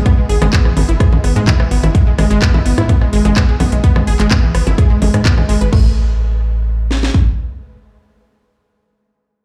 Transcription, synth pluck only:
\new Staff \with { instrumentName = "Synth pluck" } { \time 4/4 \key e \phrygian \tempo 4 = 127 b16 gis16 gis'16 gis16 b16 e16 b16 e'16 gis'16 gis16 b16 gis16 e'16 e16 b16 e'16 | gis16 gis16 gis16 gis16 b16 e'16 b16 e'16 b16 gis16 gis16 gis16 b16 gis'16 b16 gis16 | b16 gis16 gis'16 gis16 b16 e16 b16 e'16 gis'16 gis16 gis16 gis16 b16 gis16 gis16 b'16 | a8 r2. r8 |
r1 | }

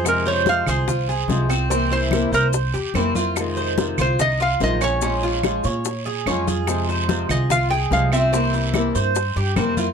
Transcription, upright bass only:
\new Staff \with { instrumentName = "Upright bass" } { \clef bass \time 4/4 \key f \minor \tempo 4 = 145 f,4. c,4. c,4~ | c,4. c,4 e,8 f,4~ | f,4. c,4. bes,,4~ | bes,,4. bes,4. f,4~ |
f,4. c,4. c,4~ | c,4. g,4 g,8 f,4 | }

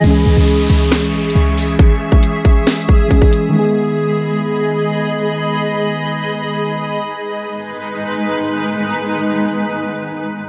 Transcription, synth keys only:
\new Staff \with { instrumentName = "Synth keys" } { \time 4/4 \key gis \minor \tempo 4 = 137 <e gis cis' gis'>1~ | <e gis cis' gis'>2. <e gis cis' gis'>4 | <dis gis b gis'>1~ | <dis gis b gis'>1 |
r1 | r1 | }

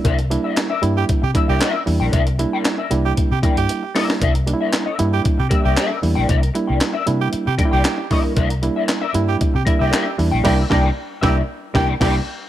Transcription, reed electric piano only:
\new Staff \with { instrumentName = "Reed electric piano" } { \time 4/4 \key c \mixolydian \tempo 4 = 115 <g bes d' e'>16 r16 <g bes d' e'>8. r16 <g bes d' e'>8. r16 <g bes d' e'>8. r16 <g bes d' e'>8~ | <g bes d' e'>16 r16 <g bes d' e'>8. r16 <g bes d' e'>8. r16 <g bes d' e'>8. r16 <g bes d' e'>8~ | <g bes d' e'>16 r16 <g bes d' ees' e'>8. r16 <g bes d' e'>8. r16 <g bes d' g'>8. r16 <g bes d' e'>8~ | <g bes d' e'>16 r16 <g bes d' e'>8. r16 <g bes d' e'>8. r16 <g bes d' ees' e'>8. r16 <g bes d' e'>8~ |
<g bes d' e'>16 r16 <g bes d' e'>8. r16 <g bes d' e'>8. r16 <g bes d' e'>8. r16 <g bes d' e'>8 | <g bes d' e'>8 <g bes d' e'>8 r8 <g bes d' e'>8 r8 <g bes d' e'>8 <g bes d' e'>8 r8 | }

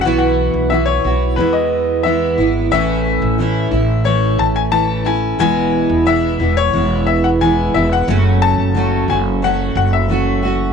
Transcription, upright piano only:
\new Staff \with { instrumentName = "Upright piano" } { \time 4/4 \key e \major \tempo 4 = 90 fis''16 fis''8. e''16 cis''8. b'16 dis''8. e''8. r16 | e''2 cis''8 a''16 gis''16 a''8 gis''8 | gis''4 e''8. cis''8. e''16 fis''16 gis''8 e''16 fis''16~ | fis''8 a''4 gis''8 fis''8 fis''16 e''4~ e''16 | }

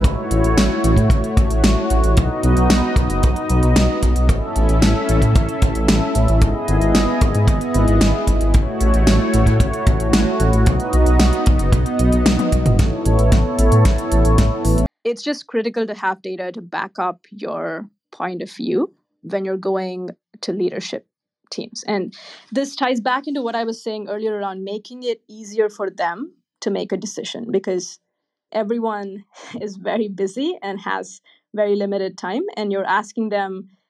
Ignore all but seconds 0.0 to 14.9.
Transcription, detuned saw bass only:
\new Staff \with { instrumentName = "Detuned saw bass" } { \clef bass \time 4/4 \key a \lydian \tempo 4 = 113 a,,16 r16 a,,16 a,,16 a,,16 r16 a,,16 a,16 a,,16 r16 a,,16 a,,16 a,,16 r16 a,,16 a,,16 | b,,16 r16 b,,16 b,,16 b,,16 r16 b,,16 fis,,16 b,,16 r16 b,,16 b,,16 b,,16 r16 b,,16 b,,16 | a,,16 r16 a,,16 a,,16 a,,16 r16 a,,16 a,16 a,,16 r16 a,,16 a,,16 a,,16 r16 a,,16 a,,16 | gis,,16 r16 gis,,16 gis,,16 gis,,16 r16 gis,,16 gis,16 gis,,16 r16 gis,,16 gis,,16 gis,,16 r16 gis,,16 gis,,16 |
a,,16 r16 a,,16 a,,16 a,,16 r16 a,,16 a,16 a,,16 r16 a,,16 a,,16 a,,16 r16 a,,16 a,,16 | b,,16 r16 b,,16 b,,16 b,,16 r16 b,,16 fis,,16 b,,16 r16 b,,16 b,,16 b,,16 r16 b,,16 fis,,16 | a,,16 r16 a,,16 a,,16 a,,16 r16 a,,16 a,16 a,,16 r16 a,,16 a,,16 a,,16 r16 a,,16 a,,16 | }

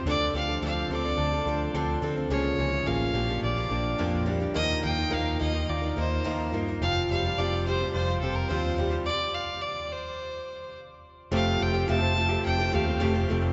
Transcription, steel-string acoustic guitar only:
\new Staff \with { instrumentName = "Steel-string acoustic guitar" } { \time 4/4 \key f \mixolydian \tempo 4 = 106 <d f c' d' a'>8 <f c' d' a'>16 <c' d' a'>16 <d f c' d' a'>8 <f c' d' a'>16 <c' d' a'>8 <c' d' a'>16 <f c' d' a'>8 <d f c' d' a'>8 <f c' d' a'>16 <c' d' a'>16 | <des f bes f' aes'>8 <f bes f' aes'>16 <bes f' aes'>16 <des f bes f' aes'>8 <f bes d' g'>16 <f bes d' g'>8 <f bes d' g'>16 <f bes d' g'>8 <bes, d f bes d' g'>8 <f bes d' g'>16 <f bes d' g'>16 | <ees f bes ees' bes'>8 <f bes ees' bes'>16 <bes ees' bes'>16 <ees f bes ees' bes'>8 <f bes ees' bes'>16 <bes ees' bes'>8 <bes ees' bes'>16 <f bes ees' bes'>8 <ees f bes ees' bes'>8 <f bes ees' bes'>16 <bes ees' bes'>16 | <f c' f' g'>8 <f c' f' g'>16 <c' f' g'>16 <f c' f' g'>8 <f c' f' g'>16 <c' f' g'>8 <c' f' g'>16 <f c' f' g'>8 <f c' f' g'>8 <f c' f' g'>16 <c' f' g'>16 |
r1 | <f a c' f' g'>8. <c' f' g'>16 <f a c' f' g'>8 <a c' f' g'>8. <c' f' g'>16 <a c' f' g'>8 <f a c' f' g'>16 <c' f' g'>16 <a c' f' g'>8 | }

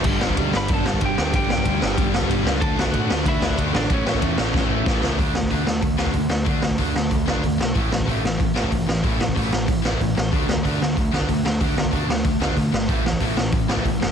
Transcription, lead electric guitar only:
\new Staff \with { instrumentName = "Lead electric guitar" } { \time 4/4 \key d \major \tempo 4 = 187 r4. <b' b''>8 <a' a''>4 <g' g''>4 | <g' g''>8 <g' g''>2 r4. | <a' a''>8 <fis' fis''>4. <e' e''>4 r8 <d' d''>8 | <cis' cis''>2.~ <cis' cis''>8 r8 |
r1 | r1 | r1 | r1 |
r1 | r1 | r1 | }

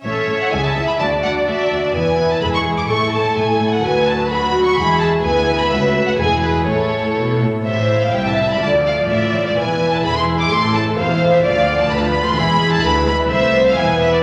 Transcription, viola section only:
\new Staff \with { instrumentName = "Viola section" } { \time 2/4 \key a \major \tempo 4 = 127 << { a'8 a'8 gis'8 gis'8 | fis'8 fis'8 fis'8 fis'8 | e'8 e'8 e'8 e'8 | e'8 e'8 e'8 e'8 |
fis'4 fis'4 | e'4 e'4 | fis'4 e'4 | e'4. r8 |
\key a \minor e'2 | f'2 | e'2~ | e'2 |
f'2 | e'2 | e'4 e'4 | } \\ { cis'8 cis'8 e'8 e'8 | d'8 d'8 d'8 d'8 | b8 b8 gis8 gis8 | a8 a8 a8 a8 |
fis2 | gis4 b4 | a4 gis4 | a4. r8 |
c16 e16 a16 c'16 c16 e16 g16 c'16 | d16 f16 a16 f16 d16 f16 a16 f16 | e16 e16 e16 e16 d16 e16 gis16 e16 | c16 e16 a16 e16 c16 e16 a16 e16 |
d16 f16 b16 f16 d16 f16 b16 f16 | e16 gis16 e16 gis16 d16 e16 gis16 e16 | a4 b4 | } >> }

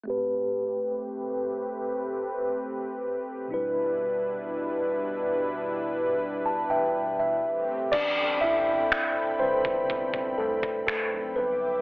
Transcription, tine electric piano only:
<<
  \new Staff \with { instrumentName = "Tine electric piano" } { \time 4/4 \key a \minor \tempo 4 = 61 r1 | r2 r8 a''16 <e'' g''>8 e''8 r16 | <d' d''>8 <e' e''>4 <c' c''>4 <a a'>8 <a a'>8 b'8 | }
  \new Staff \with { instrumentName = "Tine electric piano" } { \time 4/4 \key a \minor <a c' g' b'>2.~ <a c' g' b'>8 <b, fis g d' e' b'>8~ | <b, fis g d' e' b'>2.~ <b, fis g d' e' b'>8 r8 | r4. <c g b'>2 <d g b>8 | }
>>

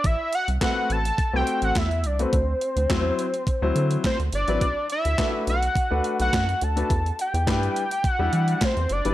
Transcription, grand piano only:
\new Staff \with { instrumentName = "Grand piano" } { \time 4/4 \key a \dorian \tempo 4 = 105 r4 <a c' fis' b'>8 r8. <a c' fis' b' c''>8. r8. <a c' fis' b'>16 | r4 <fis c' e' c''>8 r8. <fis c' e' c''>8. r8. <fis c' e' b'>16 | r4 <a d' fis' b'>8 r8. <a d' fis' b'>8. r8. <a d' fis' b'>16 | r4 <g d' e' b'>8 r8. <g d' e' g'>8. r8. <g d' e' b'>16 | }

